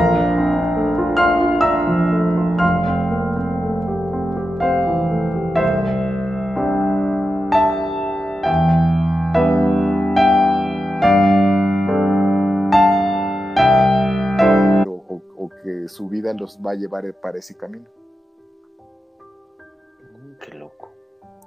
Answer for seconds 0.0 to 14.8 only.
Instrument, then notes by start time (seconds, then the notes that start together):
grand piano
Already playing: A#1 A#4 F5 A#5
0.15 D4
0.37 C4
0.57 D4
0.76 A3
0.98 F4
1.17 D4 F5 C6 F6
1.41 F4
1.61 D4 E5 A#5 E6
1.87 F3
2.12 A3
2.37 F4
2.59 F1 F5 C6 F6
2.87 C4
3.10 A#3
3.36 C4
3.63 A3
3.88 G4
4.13 C4
4.37 G4
4.60 C4 C5 F5
4.87 E3
5.11 A3
5.36 G4
5.56 C2 C5 E5
6.56 G3 C4 D4 G4
7.52 E5 A5
8.43 E2 E5 G5
9.34 G3 B3 D4 G4 B4 E5
10.16 E5 G5
11.02 G2 D5 F5
11.87 G3 C4 D4 A4
12.72 F5 A5
13.56 C2 E5 G5
14.39 G3 D4 E4 A4 C5 E5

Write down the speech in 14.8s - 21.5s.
o, que su vida los va a llevar para ese camino. Mm, qué loco.